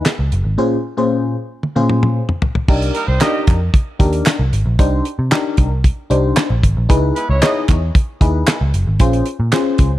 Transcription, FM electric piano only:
0.00 0.11 D#4 medium
0.00 0.11 E4 medium
0.00 0.11 G#4 medium
0.00 0.11 B4 loud
0.58 0.77 A#2 medium
0.58 0.77 C#4 medium
0.58 0.77 F4 medium
0.58 0.77 G#4 medium
0.58 0.77 C5 medium
0.97 1.36 A#2 medium
0.97 1.36 C#4 medium
0.97 1.36 F4 medium
0.97 1.36 G#4 medium
0.97 1.36 C5 medium
1.75 2.21 A#2 medium
1.75 2.21 C#4 medium
1.75 2.21 F4 medium
1.75 2.21 G#4 medium
1.75 2.21 C5 medium
2.68 2.94 D4 medium
2.68 2.94 D#4 medium
2.68 2.94 G4 medium
2.68 2.94 A#4 loud
3.21 3.59 D4 medium
3.21 3.60 D#4 medium
3.21 3.60 G4 medium
3.21 3.60 A#4 loud
3.99 4.38 D4 medium
3.99 4.38 D#4 medium
3.99 4.38 G4 medium
3.99 4.39 A#4 medium
4.79 5.05 D4 medium
4.79 5.05 D#4 medium
4.79 5.05 G4 medium
4.79 5.05 C5 loud
5.31 5.70 D4 medium
5.31 5.70 D#4 medium
5.31 5.70 G4 medium
5.31 5.70 A#4 medium
6.10 6.49 D4 medium
6.10 6.49 D#4 medium
6.10 6.49 G4 medium
6.10 6.49 C5 medium
6.89 7.15 D#4 medium
6.89 7.15 E4 medium
6.89 7.15 G#4 medium
6.89 7.15 B4 loud
7.42 7.80 D#4 medium
7.42 7.81 E4 medium
7.42 7.81 G#4 medium
7.42 7.81 C#5 medium
8.21 8.59 D#4 medium
8.21 8.60 E4 medium
8.21 8.60 G#4 medium
8.21 8.60 B4 medium
9.00 9.26 C#4 medium
9.00 9.26 F4 medium
9.00 9.26 G#4 medium
9.00 9.26 C5 medium
9.52 9.91 C#4 medium
9.52 9.91 F4 medium
9.52 9.91 G#4 medium
9.52 9.91 C5 medium

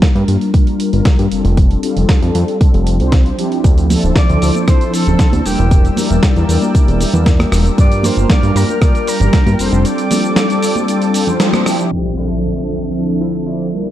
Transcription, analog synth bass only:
0.15 0.24 G2 loud
0.28 0.37 G2 medium
0.93 1.02 G1 medium
1.19 1.27 G2 medium
1.32 1.42 F1 soft
1.45 1.77 F1 loud
1.97 2.05 F1 medium
2.22 2.31 F2 medium
2.35 2.44 F2 medium
2.74 3.02 F1 loud
3.00 3.32 C2 loud
3.64 3.96 D2 loud
4.04 4.12 D1 medium
4.30 4.38 D2 loud
4.42 4.51 D2 medium
5.07 5.16 D1 medium
5.33 5.41 D2 medium
5.46 5.56 E1 soft
5.59 5.91 E1 loud
6.11 6.19 E1 medium
6.36 6.45 E2 loud
6.49 6.58 E2 medium
6.88 7.05 E1 loud
7.14 7.46 E2 medium
7.52 7.70 E1 loud
7.78 8.10 G2 loud
8.17 8.26 G1 medium
8.43 8.51 G2 loud
8.55 8.65 G2 medium
9.21 9.29 G1 medium
9.46 9.55 G2 medium
9.59 9.70 F1 soft
9.72 9.85 F1 loud

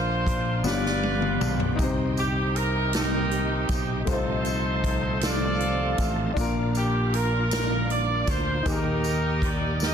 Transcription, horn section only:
0.00 0.63 F4 medium
0.00 0.63 C5 medium
0.67 1.77 F4 medium
0.67 1.76 B4 medium
0.67 1.52 D5 loud
2.18 2.53 G4 medium
2.55 2.94 A#4 loud
2.95 4.05 D#4 medium
2.95 4.05 G4 medium
2.95 3.66 A#4 loud
4.09 5.19 D#4 medium
4.09 5.19 A4 medium
4.09 5.19 C5 loud
5.23 6.33 F4 loud
5.23 6.33 A4 medium
5.23 6.09 D5 loud
6.77 7.11 G4 medium
7.14 7.51 A#4 medium
7.52 7.87 A#4 loud
7.91 8.28 D5 medium
8.29 8.66 C5 medium
8.68 9.77 D#4 medium
8.68 9.77 G4 medium
8.68 9.43 A#4 loud
9.46 9.82 D5 loud
9.84 9.94 G4 medium
9.84 9.94 A#4 medium
9.84 9.94 D#5 loud

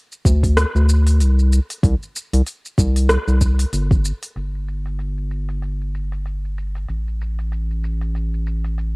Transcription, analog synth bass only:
0.25 0.65 D2 medium
0.75 1.22 D2 medium
1.20 1.60 C2 medium
1.83 1.95 C2 loud
2.33 2.42 C2 medium
2.78 3.18 C2 medium
3.28 3.65 C2 medium
3.73 4.12 G1 medium
4.36 6.86 G1 medium
6.89 8.95 A1 medium

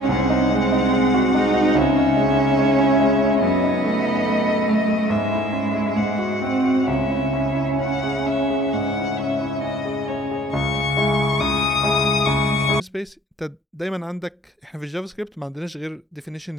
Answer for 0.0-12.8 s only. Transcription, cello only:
0.09 1.32 C4 medium
1.34 1.77 D#4 medium
1.76 3.42 C#4 medium
3.43 4.69 B3 medium
4.68 5.11 A3 medium
5.10 6.43 G#3 medium
6.42 6.87 C4 medium
6.88 9.59 C#4 soft
10.53 12.80 G#3 soft

